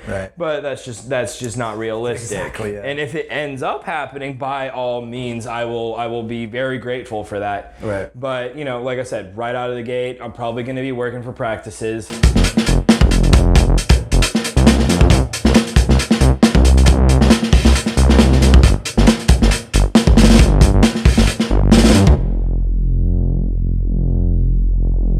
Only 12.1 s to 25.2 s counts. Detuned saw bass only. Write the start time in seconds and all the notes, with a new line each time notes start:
12.36 F1
12.68 F1
13.01 F1
13.68 F1
14.12 F1
14.56 C2
14.89 F2
15.10 C2
15.45 C2
15.89 C2
16.21 C2
16.55 C2
17.21 C2
17.65 C2
17.97 C2
18.09 C2
18.41 C2
18.63 G1
18.97 G1
19.42 G1
19.74 G1
20.07 G1
20.74 G1
21.18 G1
21.50 G1
21.62 G1
21.84 A#1
21.94 G2
22.07 D2
22.17 F1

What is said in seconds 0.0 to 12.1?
Right. But that's just that's just not realistic. Exactly, yeah. And if it ends up happening, by all means, I will I will be very grateful for that. Right. But you know, like I said, right out of the gate, I'm probably going to be working for practices.